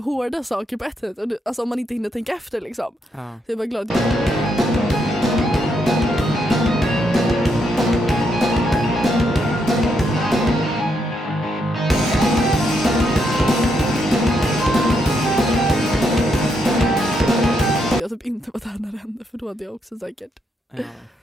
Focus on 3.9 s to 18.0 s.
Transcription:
Already playing: A#2 F3 A#3
3.94 A#1 A#2 F3 C#5 F5, snare, crash
4.11 A#1 A#2 F3 C#5 F5, kick
4.26 G#1 G#2 D#3 G#3 C5 F5, kick, crash
4.43 G#1 G#2 D#3 G#5
4.58 G#1 G#2 D#3, snare, crash
4.74 G#2 D#3 G#3, kick
4.89 G#1 G#2 D#3 G#3 G#5, kick, crash
5.06 G#1 G#2 D#3 G#3 F5
5.22 G#1 G#2 D#3 D#5, snare, crash
5.38 G#2 D#3 G#5, kick
5.53 G#1 G#2 D#3 G#3 F5, kick, crash
5.69 G#1 G#2 D#3 D#5
5.86 G#1 G#2 D#3 G#5, snare, crash
6.02 G#1 G#2 D#3 G#3 F5, kick
6.18 G#1 G#2 D#3 G#3 D#5, kick, crash
6.33 G#1 G#2 D#3 G#3 G#5
6.49 G#1 G#2 D#3 F5, snare, crash
6.66 G#1 G#2 D#3 D#5, kick
6.81 A#1 A#2 F3 A#3 C#5, kick, crash
6.97 A#1 A#2 F3
7.13 A#1 A#2 F3, snare, crash
7.29 A#2 F3 A#3, kick
7.45 A#1 A#2 F3 A#3, kick, crash
7.61 A#1 A#2 F3 A#3
7.77 A#1 A#2 F3, snare, crash
7.93 A#2 F3, kick
8.09 A#1 A#2 F3 A#3 G#5, kick, crash
8.21 A#1 A#2 A#5
8.25 F3
8.33 G#5
8.41 A#1 A#2 F3 G#5, snare, crash
8.54 A#1 A#2 F3 A#3 A#5, kick
8.65 G#5
8.72 A#1 A#2 F3 A#3 G#5, kick, crash
8.84 A#1 A#2 F3 A#5
8.89 A#3
8.96 G#5
9.03 A#1 A#2 F3 F5, snare, crash
9.20 F#1 A#2 F3, kick
9.35 G#1 G#2 D#3 G#3, kick, crash
9.51 G#1 G#2 D#3
9.67 G#1 G#2 D#3, snare, crash
9.83 G#2 D#3 G#3, kick
9.99 G#1 G#2 D#3 G#3, kick, crash
10.15 G#1 G#2 D#3 G#3 D#5 G#5
10.30 G#1 G#2 D#3 D#5 G#5, snare, crash
10.47 G#2 D#3 F5 A#5, kick
10.63 G#2 D#3 G#3 F5 A#5
10.79 G#2 D#3 G#5
10.96 G#2 D#3
11.11 G#2 D#3 G#3
11.26 G#2 D#3 G#3
11.42 G#2 D#3 G#3
11.59 G#2 D#3
11.75 G#2 D#3 D#4 D#5
11.90 G#1 G#2 D#3 G#3, kick, crash
12.04 G#1 G#2 D#3 G#3 G#4 G#5, crash
12.14 kick
12.21 G#1 G#2 D#3 G#3, snare, crash
12.36 G#2 D#3 G#3 G4 G5, kick, crash
12.53 G#1 G#2 D#3 G#3 F4 F5, kick, crash
12.69 G#2 D#3 G#3 D#4 D#5, crash
12.84 C#2 G#2 D#3 G#3 F4 F5, snare, crash
13.00 G#1 G#2 D#3 G#3 D#4 D#5, kick, crash
13.16 G#1 G#2 D#3 G#3 C4 C5, kick, crash
13.30 G#1 G#2 D#3 G#3 C4 C5, crash
13.40 kick
13.46 G#1 G#2 D#3 G#3, snare, crash
13.62 G#2 D#3 G#3, kick, crash
13.78 G#1 G#2 D#3 G#3, kick, crash
13.94 G#1 G#2 D#3 G#3, crash
14.11 G#1 G#2 D#3 G#3, snare, crash
14.26 F1 G#2 D#3 G#3 G#4 G#5, kick, crash
14.42 G#1 G#2 D#3 G#3, kick, crash
14.57 G#1 G#2 D#3 G#3 C5 C6, crash
14.66 kick
14.73 G#1 G#2 D#3 G#3, snare, crash
14.89 G#2 D#3 G#3 A#4 A#5, kick, crash
15.05 G#1 G#2 D#3 G#3 G#4 G#5, kick, crash
15.21 G#2 D#3 G#3 G4 G5, crash
15.37 C#2 G#2 D#3 G#3 G#4 G#5, snare, crash
15.53 G#1 G#2 D#3 G#3 G4 G5, kick, crash
15.68 G#1 G#2 D#3 G#3 D#4, kick, crash
15.72 D#5
15.84 G#1 G#2 D#3 G#3 D#4 D#5, crash
15.94 kick
16.01 G#1 G#2 D#3 G#3, snare, crash
16.16 G#2 D#3 G#3, kick, crash
16.32 G#1 G#2 D#3 G#3, kick, crash
16.48 G#1 G#2 D#3 G#3, crash
16.64 G#1 G#2 D#3 G#3, snare, crash
16.80 G1 D#3 A#3 D#4 G4 G5, kick, crash
16.95 G1 D#3 A#3 D#4 G#4 G#5, crash
17.11 G1 D#3 A#3 D#4 A#4 A#5, crash
17.20 kick
17.27 G1 D#3 A#3 D#4, snare, crash
17.42 D#3 A#3 D#4 G#4 G#5, kick, crash
17.58 G1 D#3 A#3 D#4 G4 G5, kick, crash
17.74 D#3 A#3 D#4 F4 F5, crash
17.90 C2 D#3 A#3 D#4, snare, crash

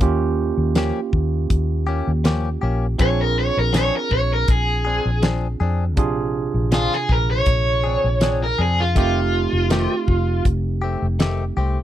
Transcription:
0.00 D#2 A#3 C#4 F4 G4, kick, closed hi-hat
0.58 D#2
0.75 F3 A#3 C#4 G4, snare, closed hi-hat
1.13 D#2, kick
1.50 D#2, kick, closed hi-hat
1.87 A#3 C#4 G4
2.07 D#2
2.24 F3 A#3 C#4 G4, snare, closed hi-hat
2.61 A#1 A#3 C#4 G4
2.98 A#1 F3 C4 D4 F4 G#4 C#5, kick, closed hi-hat
3.22 A#4
3.39 C#5
3.57 A#1 A#4
3.73 F3 C4 D4 G#4, snare, closed hi-hat
3.77 C#5
3.97 A#4
4.11 A#1 C#5, kick
4.33 A#4
4.48 A#1 G#4, kick, closed hi-hat
4.85 C4 D4 G#4
5.06 A#1
5.22 F3 C4 D4 G#4, snare, closed hi-hat
5.60 F2 C4 D4 G#4
5.97 A#1 C3 D4 F4 G#4, kick, closed hi-hat
6.54 A#1
6.72 F3 C4 D4 F4 G#4, snare, closed hi-hat
6.92 G#4, snare
7.09 A#1 A#4, kick
7.31 C#5
7.46 A#1, kick, closed hi-hat
7.84 C4 D4 G#4
8.04 A#1
8.21 F3 C4 D4 G#4, snare, closed hi-hat
8.44 A#4
8.58 F2 C4 D4 G#4
8.80 F4
8.95 F1 D#3 A3 C4 D#4 F4 G4, kick, closed hi-hat
9.53 F1
9.70 D#3 A3 C4 G4, snare, closed hi-hat
10.08 F1, kick
10.45 F1, kick, closed hi-hat
10.82 A3 C4 G4
11.02 F1
11.20 D#3 A3 C4 G4, snare, closed hi-hat
11.57 C2 A3 C4 G4

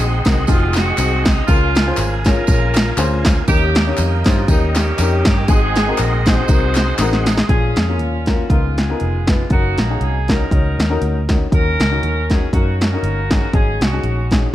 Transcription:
Already playing: A#1 C4 D#4 F#4 G#4 D#5 F#5 C6
0.25 C2 C4 D#4 F#4 A#4, kick, snare, closed hi-hat, tambourine
0.47 F1 G#2 C4 D#4 F4 F#4 G#4, kick, closed hi-hat, tambourine
0.74 C4 D#4 F#4, snare, clap, closed hi-hat, tambourine
0.98 C2 C4 D#4 F#4 G#4, clap, closed hi-hat, tambourine
1.25 D#4, kick, snare, closed hi-hat, tambourine
1.47 C#2 C#3 G#3 A#3 C#4 F4 G#4 A#4 F5 G#5, kick, closed hi-hat, tambourine
1.75 snare, closed hi-hat, tambourine
1.87 C#4 F4 G#4 C5
1.97 G#1 G#4, clap, closed hi-hat, tambourine
2.25 C#4 F4 G#4 A#4 C#5, kick, snare, closed hi-hat, tambourine
2.47 A#1 C#4 F4 G#4 C#5, kick, closed hi-hat, tambourine
2.74 snare, clap, closed hi-hat, tambourine
2.97 D2 C#4 F4 G#4 C5, clap, closed hi-hat, tambourine
3.25 kick, snare, closed hi-hat, tambourine
3.48 D#2 D#3 A#3 C#4 D#4 G4 A#4 D#5 G5, kick, closed hi-hat, tambourine
3.75 snare, closed hi-hat, tambourine
3.86 C#4 D#4 G4 C#5
3.97 F2, clap, closed hi-hat, tambourine
4.24 G2 C#4 D#4 F4 G4 C5, kick, snare, closed hi-hat, tambourine
4.48 D#2 G3 A#3 C#4 D#4 G4 A#4, kick, closed hi-hat, tambourine
4.75 A#3 C#4 G4, snare, clap, closed hi-hat, tambourine
4.98 F2 C#4 D#4 G4 A#4, clap, closed hi-hat, tambourine
5.25 G2 G4, kick, snare, closed hi-hat, tambourine
5.47 G#1 G#2 C4 D#4 F#4 G#4 D#5 F#5 C6, kick, closed hi-hat, tambourine
5.75 snare, closed hi-hat, tambourine
5.87 C4 D#4 F#4 A#4
5.98 A#1 A#4, clap, closed hi-hat, tambourine
6.26 C4 D#4 F#4 G#4 C5, kick, snare, closed hi-hat, tambourine
6.48 C2 C4 D#4 F#4 A#4, kick, closed hi-hat, tambourine
6.75 snare, clap, closed hi-hat, tambourine
6.98 A1 C4 D#4 F#4 A#4, snare, clap, closed hi-hat, tambourine
7.13 snare
7.26 snare, closed hi-hat, tambourine
7.38 snare
7.49 A#1 A#2 A#3 C#4 F4 G#4, kick, closed hi-hat
7.76 F2, snare, closed hi-hat
7.88 A#3 C#4 F4 A#4
7.99 D#2, closed hi-hat
8.26 A#3 C#4 F4 F#4 A#4, kick, snare, closed hi-hat
8.48 C#2 C#3 G#3 B3 D#4 F4 A#4, kick, closed hi-hat
8.77 B3 F4 G#4, snare, closed hi-hat
8.89 B3 D#4 F4 A#4
9.00 F1, closed hi-hat
9.27 B3 D#4 F4 B4, kick, snare, closed hi-hat
9.50 F#1 A#3 C#4 D#4 F#4 A#4, kick, closed hi-hat
9.78 A#1 F#4, snare, closed hi-hat
9.90 C#4 D#4 F#4 G#4
10.01 C2 G#4, closed hi-hat
10.28 C#4 D#4 F#4 A#4, kick, snare, closed hi-hat
10.51 C#2 C#4 D#4 F#4 C#5, kick, closed hi-hat
10.79 D#2, snare, closed hi-hat
10.89 C#4 D#4 F#4 A#4
11.02 D2, closed hi-hat
11.29 C#4 D#4 F#4 A#4, kick, snare, closed hi-hat
11.51 D#2 D#3 C#4 D#4 F#4 A#4, kick, closed hi-hat
11.80 C#2, snare, closed hi-hat
11.91 C#4 D#4 F#4 A#4
12.03 D#2, closed hi-hat
12.30 C#4 D#4 F#4 G#4 A#4, kick, snare, closed hi-hat
12.53 F#2 A#3 C#4 D#4 F#4 A#4, kick, closed hi-hat
12.81 C#4 F#4 A#4, snare, closed hi-hat
12.93 C#4 D#4 F#4 A#4
13.03 G1, closed hi-hat
13.31 C#4 D#4 F#4 G#4, kick, snare, closed hi-hat
13.53 G#1 G#2 C#4 D#4 F#4 G#4, kick, closed hi-hat
13.81 C2 C#4 D#4 F#4, snare, closed hi-hat
13.92 C#4 D#4 F#4 G#4
14.04 A#1, closed hi-hat
14.31 C#4 D#4 F#4 G#4, kick, snare, closed hi-hat

